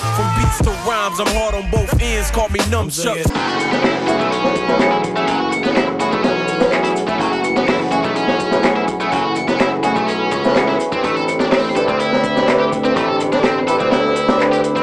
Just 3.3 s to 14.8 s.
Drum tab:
CC |x---------------|----------------|----------------|----------------|
HH |xxx-o-x-x-x-x-x-|x-x-x-x-x-xx-xx-|xxx-o-x-x-x-x-x-|x-x-x-x-x-x-x-x-|
SH |x-xxx-xxx-xxx-xx|x-xxx-xxx-xxx-xx|x-xxx-xxx-xxx-xx|x-xxx-xxx-xxx-xx|
CP |----x-------x---|----x-------x---|----x-------x---|----x-------x---|
SD |---oo----o-oo---|---oo---oo-oo---|---oo----o-oo---|---oo------ooo--|
BD |o------o--o---o-|o------o-------o|o------o--o---o-|o------o--o----o|

CC |----------------|----------------|
HH |xxx-o-x-x-x-x-x-|x-x-x-x-x-xx-xx-|
SH |x-xxx-xxx-xxx-xx|x-xxx-xxx-xxx-xx|
CP |----x-------x---|----x-------x---|
SD |---oo----o-oo---|---oo---oo-oo---|
BD |o------o--o---o-|o------o-------o|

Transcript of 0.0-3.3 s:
From beats to rhymes, I'm hard on both ends, call me numb shucks.